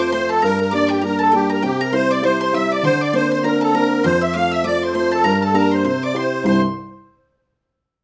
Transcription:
Already playing: F2 A3 C4 F4
0.00 C5 C6
0.11 A3 C4 F4 C5 C6
0.29 A4 A5
0.42 G2 A#4 A#5
0.59 A#4 A#5
0.71 G3 A#3 D4 D5 D6
0.89 G4 G5
1.01 G3 A#3 D4 A#4 A#5
1.19 A4 A5
1.32 G3 A#3 D4 G4 G5
1.50 A#4 A#5
1.62 C3 G4 G5
1.81 A#4 A#5
1.92 G3 C4 E4 C5 C6
2.11 D5 D6
2.22 G3 C4 E4 C5 C6
2.41 C5 C6
2.52 G3 C4 E4 E5 E6
2.72 D5 D6
2.83 D3 C5 C6
3.01 D5 D6
3.13 A#3 C4 D4 C5 C6
3.31 C5 C6
3.43 A#3 C4 D4 A#4 A#5
3.61 A4 A5
3.74 A#3 C4 D4 A#4 A#5
4.04 F2 C5 C6
4.21 E5 E6
4.34 A3 C4 F4 F5 F6
4.52 E5 E6
4.63 A3 C4 F4 D5 D6
4.83 C5 C6
4.94 A3 C4 F4 C5 C6
5.12 A4 A5
5.24 G2 A#4 A#5
5.42 A4 A5
5.52 A#3 D4 G4 A5 A#5
5.57 A#4
5.71 C5 C6
5.84 C3 C5 C6
6.03 D5 D6
6.14 C4 E4 G4 C6
6.19 C5
6.44 C2 G2 C3 G3 E4 G4 C5 C6

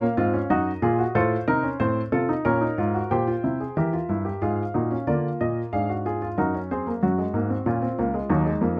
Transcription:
Already playing: F5
0.01 A#3
0.17 G#2 C4 F4
0.33 C#4
0.50 F#2 D#4 F#4 D#5
0.82 A#2 F4 G#4
0.99 F#4
1.15 A2 F4 A4 C5
1.48 C3 D#4 A#4
1.63 C#4
1.79 A2 C4 C5
2.12 C3 F4 A4
2.29 D#4
2.45 A#2 C#4 A#4 C#5
2.61 D#4
2.78 G#2 F4
2.94 F#4
3.11 A#2 G4 C5 G5
3.28 F4
3.44 C3 E4
3.60 G#4
3.77 E3 G4 A#4 E5
3.93 F4
4.09 G2 E4
4.25 G4
4.42 G#2 F4 G#4 F5
4.74 A#2 D#4 F#4
4.91 C#4
5.07 D3 A#3 F4 D5
5.41 A#2 D#5
5.73 G#2 D4 G#4 F5
5.89 F#4
6.06 F4 G#4
6.22 F4
6.38 F#2 D#4 F#4 A#4
6.54 C#4
6.71 C4 G#4 C5
6.87 A#3
7.03 F#2 F#3 F#4
7.18 G#3
7.34 G#2 A#3
7.50 C4
7.66 A#2 C#4 F4
7.82 C4
7.99 C#2 A#3
8.14 G#3
8.30 D#2 F#3 D#4
8.46 G#3
8.61 F2 A#3

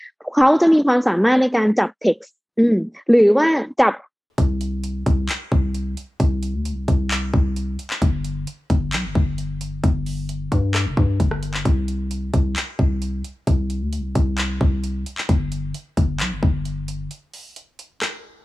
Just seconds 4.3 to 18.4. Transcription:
4.38 C2, kick, closed hi-hat
4.61 closed hi-hat
4.84 closed hi-hat
5.06 C2, kick, closed hi-hat
5.29 clap, closed hi-hat
5.52 C2, kick
5.74 closed hi-hat
5.97 closed hi-hat
6.20 C2, kick, closed hi-hat
6.43 closed hi-hat
6.54 D2
6.65 closed hi-hat
6.71 C2
6.88 C2, kick, closed hi-hat
7.11 clap, closed hi-hat
7.34 C2, kick
7.56 closed hi-hat
7.79 closed hi-hat
7.90 clap
8.02 G1, kick, closed hi-hat
8.24 closed hi-hat
8.47 closed hi-hat
8.70 G1, kick, closed hi-hat
8.93 B1, clap, closed hi-hat
9.04 G1
9.15 G1, kick
9.38 closed hi-hat
9.61 closed hi-hat
9.84 G1, kick, closed hi-hat
10.06 open hi-hat
10.29 closed hi-hat
10.52 G2, kick, closed hi-hat
10.74 cross-stick, clap, closed hi-hat
10.86 F1
10.97 G2, kick
11.20 G1, kick, closed hi-hat
11.31 cross-stick
11.43 closed hi-hat
11.54 clap
11.65 C2, kick, closed hi-hat
11.88 closed hi-hat
12.11 closed hi-hat
12.34 C2, kick, closed hi-hat
12.56 clap, closed hi-hat
12.79 C2, kick
13.02 closed hi-hat
13.24 closed hi-hat
13.47 C2, kick, closed hi-hat
13.70 closed hi-hat
13.81 D2
13.93 closed hi-hat
13.98 C2
14.15 C2, kick, closed hi-hat
14.38 clap, closed hi-hat
14.61 C2, kick
14.84 closed hi-hat
15.06 closed hi-hat
15.18 clap
15.29 G1, kick, closed hi-hat
15.52 closed hi-hat
15.74 closed hi-hat
15.97 G1, kick, closed hi-hat
16.20 B1, clap, closed hi-hat
16.31 G1
16.43 G1, kick
16.65 closed hi-hat
16.88 closed hi-hat
17.11 closed hi-hat
17.34 open hi-hat
17.56 closed hi-hat
17.79 closed hi-hat
18.02 cross-stick, clap, closed hi-hat

